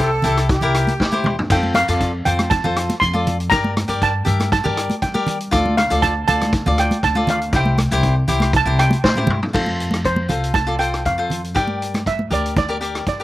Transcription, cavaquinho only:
0.24 E4 G4 A4
0.62 E4 G4 A#4
1.12 E4 G4 C5
1.51 F4 A4 C5
1.88 F4 A4 D5
2.25 F4 A4 C5
2.64 F4 A4 C5
3.13 F4 A4 D5
3.50 G4 A#4 D5
3.88 G4 A#4 D5
4.25 G4 A#4 E5
4.64 G4 A#4 D5
5.14 G4 A#4 D5
5.51 F4 A4 D5
5.90 F4 A4 D5
6.28 F4 A4 D5
6.66 F4 A4 D5
7.15 F4 A4 D5
7.54 E4 G4 C5
7.92 E4 G4 C5
8.28 E4 G4 C5
8.66 E4 G4 C5
9.17 E4 G4 C5
9.53 F4 A4 C5
10.29 F4 A4 C5
10.67 F4 A4 D5
10.79 F4 A4 C5
11.18 F4 A4 C5
11.55 G4 A#4 D5
12.31 G4 A#4 D5
12.69 G4 A#4 D5
12.81 G4 A#4 D5
13.20 G4 D5

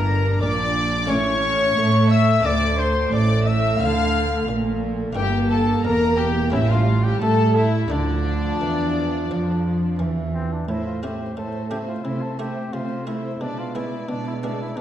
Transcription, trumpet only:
Already playing: A#4
0.41 D5
1.10 C#5
2.11 E5
2.46 D5
2.79 C5
3.14 D5
3.47 E5
3.81 F5
5.16 G4
5.51 A4
5.85 A#4
6.18 G4
6.52 E4
6.70 F4
7.04 G4
7.22 A4
7.56 E4
7.92 D4
10.35 C4
10.52 D4
10.68 E4
10.86 F4
11.03 G4
11.37 A4
11.71 G4
11.88 F4
12.04 E4
12.22 A4
12.39 G4
12.73 F4
13.07 E4
13.41 D4
13.59 F4
13.75 E4
14.09 D4
14.27 E4
14.43 D4
14.61 E4
14.77 D4

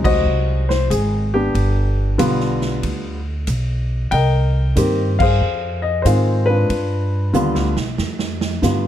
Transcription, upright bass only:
Already playing: D2
0.25 C2
0.90 G#1
1.55 G1
2.19 B1
2.83 D2
3.48 B1
4.12 C2
4.76 G2
5.41 F2
6.05 G#2
6.70 G2
7.34 D#2
7.55 D2
7.76 B1
7.98 F2
8.63 G2

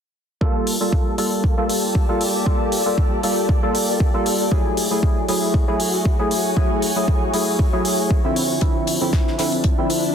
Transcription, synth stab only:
0.41 G3 A#3 F4 A4
0.80 G3 A#3 F4 A4
1.18 G3 A#3 F4 A4
1.57 G3 A#3 F4 A4
2.09 G3 A#3 F4 A4
2.46 G3 A#3 F4 A4
2.86 G3 A#3 F4 A4
3.23 G3 A#3 F4 A4
3.62 G3 A#3 F4 A4
4.14 G3 A#3 F4 A4
4.51 F#3 A3 E4 G#4
4.91 F#3 A3 E4 G#4
5.28 F#3 A3 E4 G#4
5.68 F#3 A3 E4 G#4
6.19 F#3 A3 E4 G#4
6.56 F#3 A3 E4 G#4
6.96 F#3 A3 E4 G#4
7.33 F#3 A3 E4 G#4
7.73 F#3 A3 E4 G#4
8.24 D3 F3 C4 E4
8.62 D3 F3 C4 E4
9.01 D3 F3 C4 E4
9.39 D3 F3 C4 E4
9.78 D3 F3 C4 E4

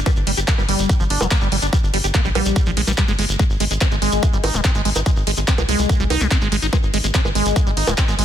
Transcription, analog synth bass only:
0.17 G1
0.27 G1
0.37 G1
0.58 G1
0.69 G1
0.79 G1
1.00 G1
1.10 G1
1.21 F1
1.42 G1
1.52 G1
1.62 G1
1.83 G1
1.94 G1
2.04 G1
2.25 A#1
2.35 A#1
2.46 A#1
2.67 A#1
2.77 A#1
2.87 A#1
3.08 G1
3.19 G1
3.29 G1
3.50 G#1
3.60 G#1
3.71 G#1
3.92 G#1
4.02 G#1
4.12 G#1
4.33 G#1
4.44 G#1
4.54 D#1
4.75 G#1
4.85 G#1
4.96 G#1
5.17 G#1
5.27 G#1
5.37 G#1
5.58 C2
5.69 C2
5.79 C2
6.00 C2
6.10 C2
6.21 C2
6.42 G#1
6.52 G#1
6.62 G#1
6.83 G#1
6.94 G#1
7.04 G#1
7.25 G#1
7.35 G#1
7.46 G#1
7.67 G#1
7.77 G#1
7.87 D#1
8.08 G#1
8.19 G#1

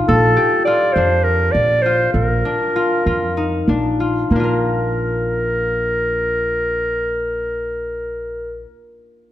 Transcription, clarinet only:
0.08 A4
0.65 D5
0.93 C5
1.24 A#4
1.52 D5
1.82 C5
2.13 A#4
4.31 A#4

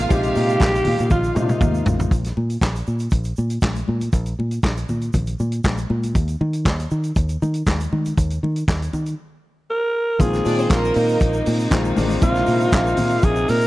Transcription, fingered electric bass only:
0.11 A#1
0.36 A#2
0.61 A#1
0.87 A#2
1.00 A#2
1.11 A#1
1.37 A#2
1.61 D#2
1.87 A1
2.12 A#1
2.37 A#2
2.62 A#1
2.88 A#2
3.12 A#1
3.38 A#2
3.62 A#1
3.89 A#2
4.13 A#1
4.39 A#2
4.63 A#1
4.90 A#2
5.14 A#1
5.40 A#2
5.64 A#1
5.90 A#2
6.15 D#2
6.41 D#3
6.66 D#2
6.91 D#3
7.16 D#2
7.42 D#3
7.67 D#2
7.93 D#3
8.18 D#2
8.43 D#3
8.68 D#2
8.94 D#3
10.20 A#1
10.46 A#2
10.71 A#1
10.96 A#2
11.21 A#1
11.47 A#2
11.72 A#1
11.98 A1
12.22 A#1
12.48 A#2
12.73 A#1
12.99 A#2
13.24 A#1
13.49 A#2

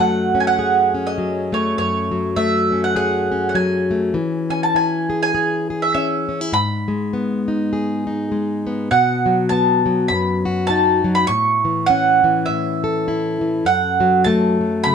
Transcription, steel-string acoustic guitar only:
Already playing: F#2 F#3 C#4
0.00 A3
0.35 C#4
0.59 G#4
0.94 C#4
1.18 F#3
1.52 A3
1.78 F#2
2.11 F#3
2.37 A3
2.72 C#4
2.96 G#4
3.32 C#4
3.55 F#3
3.91 A3
4.14 E3
4.50 C#4
4.75 E4
5.10 G#4
5.35 G#4
5.70 G#4
5.95 C#4
6.29 C#4
6.41 E4
6.52 G#2
6.88 G#3
7.13 B3
7.48 D#4
7.73 G#4
8.07 D#4
8.32 G#3
8.67 B3
8.91 B2
9.26 F#3
9.51 B3
9.86 F#3
10.10 F#2
10.45 F#4
10.70 D#4
11.04 F#3
11.29 A2
11.65 E3
11.90 C#4
12.24 E3
12.48 A2
12.84 A4
13.08 E4
13.41 E3
13.65 F#2
14.00 F#3
14.26 A3
14.61 F#3
14.86 C#3

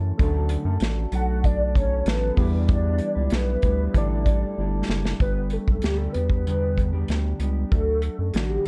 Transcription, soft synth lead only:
1.15 F#5
1.45 D5
1.77 C#5
2.09 B4
2.72 D5
3.35 B4
3.97 D5
5.21 B4
5.53 A4
5.83 G4
5.97 A4
6.12 B4
7.71 A4
8.34 F#4
8.50 G4

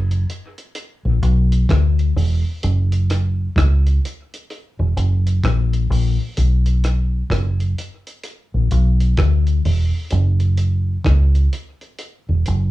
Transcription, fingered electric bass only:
Already playing: F#1
1.05 A#1
1.22 B1
1.69 D2
2.16 E1
2.64 F#1
3.57 C#2
4.79 E1
4.97 F#1
5.44 A#1
5.90 A#1
6.38 B1
7.30 F#1
8.54 A#1
8.71 B1
9.18 D2
9.65 E1
10.12 F#1
11.05 C#2
12.29 E1
12.47 F#1

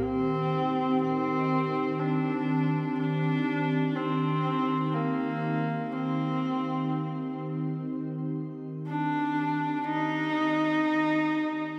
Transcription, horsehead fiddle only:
0.02 C4
1.01 C4
1.99 D4
2.98 D4
3.96 C4
4.94 A#3
5.92 C4
8.87 D4
9.84 D#4

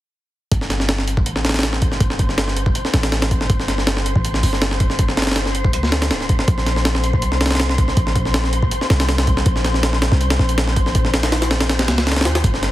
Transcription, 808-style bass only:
0.52 G1
1.26 A1
2.00 G1
2.94 A1
3.50 G1
4.16 A1
4.43 G1
5.74 D2
6.11 D1
6.48 A#1
7.22 C2
7.97 A#1
8.90 C2
9.46 A#1
10.12 C2
10.39 A#1
11.88 C#2
12.25 D#2
12.44 G1

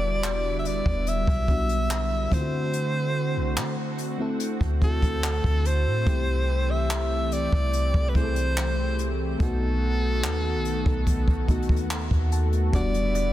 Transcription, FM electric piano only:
Already playing: G3 B3 D4 F#4
1.47 G3 B3 D4 F#4
2.31 A3 C4 E4 F4
2.41 F#4
4.18 A3 C4 E4 A4
4.81 A3 C4 E4 F#4
6.06 A3 C4 E4 G4
8.14 A3 C4 E4 G#4
8.24 A4
9.39 A3 B3 D#4 F#4
10.85 A3 B3 D#4 A4
11.47 A3 B3 D#4 F#4
11.91 F#5
12.32 A5
12.72 G3 B3 D4 F#4

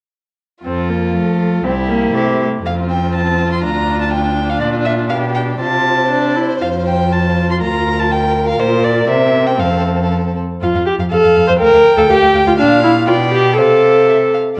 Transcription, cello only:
0.64 F2
1.14 F3
1.64 C2
2.13 C3
2.65 F2
3.64 D2
4.61 A#2
5.11 B2
5.60 C3
6.61 F2
7.62 D2
8.59 A#2
9.09 C3
9.60 F2
10.62 F2
10.75 F2
10.99 F2
11.12 F2
11.25 F2
11.37 F2
11.50 F2
11.62 D2
11.74 D2
11.98 D2
12.10 D2
12.23 D2
12.34 D2
12.47 D2
12.59 A#2
13.08 B2
13.58 C3

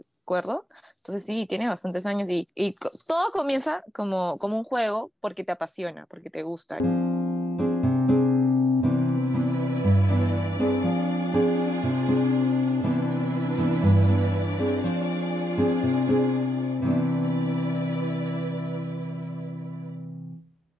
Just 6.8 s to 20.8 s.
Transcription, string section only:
8.82 D4 E4 B4 D5
10.84 F4 G#4
12.83 E4 B4 D5
14.82 F4 G#4
16.82 E4 B4 D5

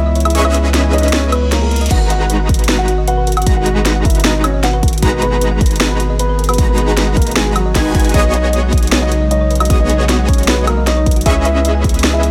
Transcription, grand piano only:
Already playing: E4 E5
0.25 E4 E5
0.45 E4 E5
0.93 D#4 D#5
1.13 C#4 C#5
1.32 B3 B4
1.52 A#3 A#4
1.91 F#4 F#5
2.10 F#4 F#5
2.79 F#4 F#5
3.08 F#4 F#5
3.37 F#4 F#5
3.56 F#4 F#5
4.05 E4 E5
4.24 D#4 D#5
4.44 C#4 C#5
4.63 F#4 F#5
5.03 B3 B4
5.22 B3 B4
5.90 B3 B4
6.19 B3 B4
6.49 B3 B4
6.68 B3 B4
7.17 A#3 A#4
7.36 G#3 G#4
7.56 F#3 F#4
7.75 D#3 D#4
8.14 D#4 D#5
8.34 D#4 D#5
9.02 D#4 D#5
9.31 D#4 D#5
9.60 D#4 D#5
9.80 D#4 D#5
10.28 C#4 C#5
10.48 B3 B4
10.67 A#3 A#4
10.87 D#4 D#5
11.26 E4 E5
11.45 E4 E5
12.14 E4 E5

